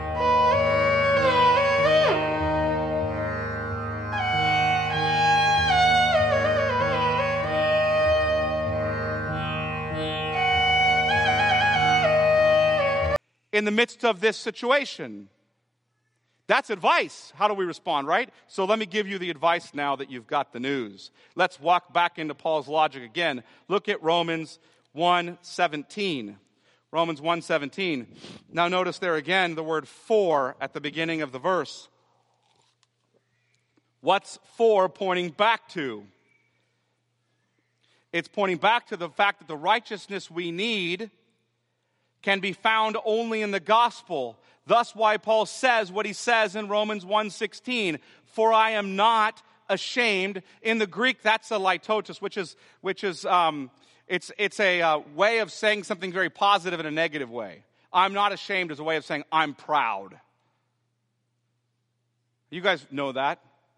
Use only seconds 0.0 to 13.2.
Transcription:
Already playing: D#2 G#2 D#3
0.17 B4
0.52 G#2 C#5
1.15 D#3 B4
1.56 C#5
1.78 D#3
1.86 D#5
2.12 D#4
2.39 D#2
3.01 G#2
3.70 G#2
4.12 G#5
4.19 F#5
4.32 D#3
4.92 D#3 G#5
5.56 D#2
5.69 F#5
6.15 G#2 D#5
6.31 C#5
6.44 D#5
6.58 C#5
6.69 B4
6.79 D#3 C#5
6.93 B4
7.19 C#5
7.42 D#3 D#5
8.04 D#2
8.65 G#2
9.27 D#3
9.90 D#3
10.34 F#5
10.52 D#2
11.09 G#2 G#5
11.26 F#5
11.39 G#5
11.50 F#5
11.61 G#5
11.74 D#3 F#5
12.04 D#5
12.36 D#3
12.80 C#5
13.00 D#2
13.05 D#5

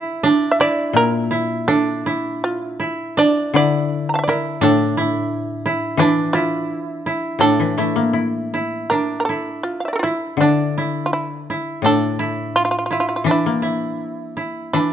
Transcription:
Already playing: D4 E4
0.23 D4
0.51 E5
0.60 E4 D5
0.93 A#2 A#4
1.31 E4
1.68 D4 A4
2.06 E4
2.44 F4
2.80 E4
3.17 D4 D5
3.54 D3 E4 D5
4.09 A#5
4.14 F5 A5
4.19 E5
4.24 D5
4.28 E4 A#4
4.61 A2 D4 A4
4.97 E4
5.66 E4
5.97 E3 D4 E4
6.33 E4 F4
7.06 E4
7.39 A2 D4 A4
7.60 E3
7.78 A3 E4
7.96 A#3
8.13 E4
8.54 E4
8.90 D4 A#4
9.20 A#4
9.25 A4
9.29 E4
9.63 F4
9.80 F5
9.85 D5 E5
9.93 A4 A#4
9.99 E4 F4
10.04 E4
10.37 D3 D4
10.41 D4
10.78 E4
11.06 F4
11.13 E4
11.50 E4
11.82 A2 D4 A4
12.19 E4
12.56 F4
12.65 F4
12.71 F4
12.79 F4
12.86 F4
12.91 E4 F4
13.00 F4
13.09 F4
13.16 F4
13.24 E3 D4
13.31 E4
13.46 A#3
13.62 E4
14.37 E4
14.73 E3 D4 E4

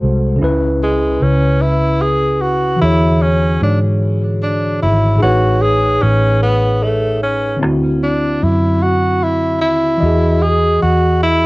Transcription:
Already playing: G#3 F#4 A4 C5
0.02 C2
0.36 C#3 C#4
0.41 C#2 E4 B4
0.83 G#3
1.22 C#2 C#4
1.62 E4
2.02 G#4
2.41 F#4
2.76 D3 E3 F#4
2.81 E2 E4 G#4 C#5
3.22 C#4
3.62 G#2 D4
4.43 D4
4.83 G#1 E4
5.16 A2 D#4 G#4
5.22 A1 F#4 B4 C#5
5.62 G#4
6.02 A1 C#4
6.43 B3
6.83 A3
7.23 C#4
7.57 D3 C4
7.61 D2 E4 F#4
8.03 D4
8.43 F#2 E4
8.82 F#4
9.23 E4
9.61 D#2 E4
9.98 E3 D#5
10.02 E2 F#4 G#4
10.42 G#4
10.82 E2 F#4
11.23 E4

